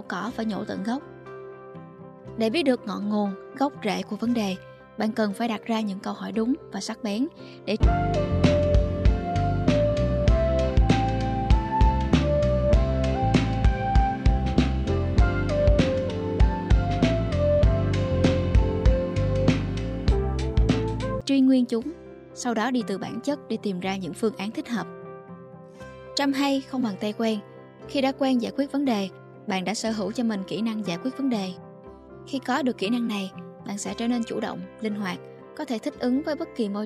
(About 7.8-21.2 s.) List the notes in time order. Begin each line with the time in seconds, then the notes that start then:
7.80 G1 G2 F3 A3 D4 F4 G4, kick, ride
7.84 A3 C4 A4 F5
8.14 D5, ride
8.31 F1
8.44 snare, ride
8.63 ride
8.75 kick, ride
9.05 G2 F3 A3 C4 F5, kick, ride
9.34 G1 F3 A3 C4, ride
9.66 A1 D5, snare, ride
9.97 B1, ride
10.25 C2 C3 G3 A3 C4 E4 G4 E5, kick, ride
10.30 E4 C5
10.59 ride
10.69 G5
10.77 A1, kick
10.89 G5, snare, ride
11.08 ride
11.20 ride
11.50 C3 G3 A3 E4 A5, kick, ride
11.80 C2 G3 A3 E4, kick, ride
12.00 ride
12.12 D2 D5, snare, ride
12.42 B1, ride
12.70 C2 C3 G3 A3 C4 E4 G4 E5, kick, ride
12.75 A3 E4 C5
13.04 ride
13.15 G5
13.22 A1
13.34 snare, ride
13.53 ride
13.65 G5, kick, ride
13.95 C3 G3 A3 E4, kick, ride
14.25 C2 G3 A3 E4, kick, ride
14.45 snare
14.56 C2, snare, ride
14.86 F1 A3 C4 E4 G4 D5, ride
15.16 G1 G2 F3 A3 D4 F4 G4 F5, kick, ride
15.20 C4 C5
15.49 D5, ride
15.67 F1, kick
15.78 C5, snare, ride
15.97 ride
16.08 A4, ride
16.39 G2 F3 A3 C4 A5, kick, ride
16.69 G1 F3 A3 C4 F5, kick, ride
16.90 snare
17.01 A1 E5, snare, ride
17.31 F1 D5, ride
17.61 G1 G2 F3 A3 D4 F4 G4 E5, kick, ride
17.66 C4 C5
17.92 C5, ride
18.11 F1
18.24 snare, ride
18.54 A4, kick, ride
18.84 G2 F3 A3 C4 C5, kick, ride
19.15 G1 F3 A3 C4, ride
19.35 ride
19.48 snare, ride
19.77 A1, ride
20.06 C2 C3 G3 A3 C4 E4, kick, closed hi-hat
20.10 E4 G4 A4
20.39 A4, closed hi-hat
20.57 A1, kick
20.69 A4, snare, closed hi-hat
20.88 closed hi-hat
21.00 C5, closed hi-hat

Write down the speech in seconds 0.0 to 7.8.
cỏ phải nhổ tận gốc. Để biết được ngọn nguồn, gốc rễ của vấn đề, bạn cần phải đặt ra những câu hỏi đúng và sắc bén để